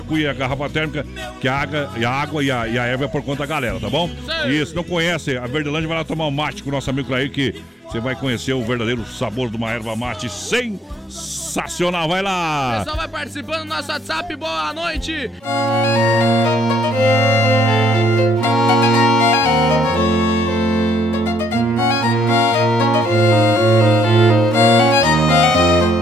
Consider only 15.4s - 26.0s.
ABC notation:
X:1
M:3/4
L:1/16
Q:1/4=119
K:Bbm
V:1 name="Violin"
f2 g a b2 f2 e2 d e | f8- f2 z2 | f2 g a b2 f a g2 e d | d4 c4 z d f e |
f2 g a b2 f2 e2 d e | f8- f2 z2 | f2 g a b2 f g e2 c2 |]
V:2 name="Violin"
d8 B4 | c2 d2 c2 =A2 A2 c2 | B8 B4 | =A8- A2 z2 |
z4 B8 | c4 d2 c2 =A2 c2 | d4 e8 |]
V:3 name="Viola"
D4 B,8 | C4 C4 F4 | D4 D4 C4 | =A,4 A,6 z2 |
B,2 D2 B,2 D2 B,2 D2 | F2 E2 F2 E2 F2 E2 | B,2 D2 E2 C2 C2 =A,2 |]
V:4 name="Cello" clef=bass
B,,12 | =A,,12 | B,,8 E,,4 | F,,8- F,,2 z2 |
B,,4 B,,4 B,,4 | =A,,4 A,,4 A,,4 | B,,4 E,,4 F,,4 |]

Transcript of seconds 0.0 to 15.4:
cuia e a garrafa térmica, que a água, e a, água e, a, e a erva é por conta da galera, tá bom? Se não conhece a Verdelândia, vai lá tomar um mate com o nosso amigo Clair, que Você vai conhecer o verdadeiro sabor de uma erva mate sensacional. Vai O lá! pessoal vai participando do nosso WhatsApp. Boa noite.